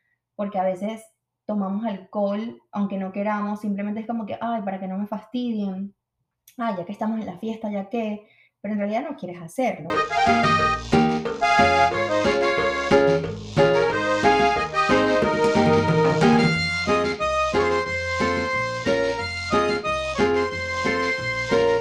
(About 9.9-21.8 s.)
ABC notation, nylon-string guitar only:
X:1
M:4/4
L:1/8
Q:1/4=182
K:Fm
V:1 name="Nylon-string guitar"
z2 [B,EG] z3 [B,EG] z | z2 [DFA] z3 [DFA] z | z2 [DFA] z3 [DFA] z | z2 [CEA] z3 [CEA] z |
z2 [B,EG] z3 [B,EG] z | z2 [CFA] z3 [CFA] z | z2 [CF=A] z3 [DFB] z | z2 [CFA] z3 [CFA] z |
z2 [CF=A] z3 [DFB] z |]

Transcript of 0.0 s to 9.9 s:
porque a veces tomamos alcohol, aunque no queramos, simplemente es como que, ay, para que no me fastidien, ay, ya que estamos en la fiesta, ya que, pero en realidad no quieres hacerlo.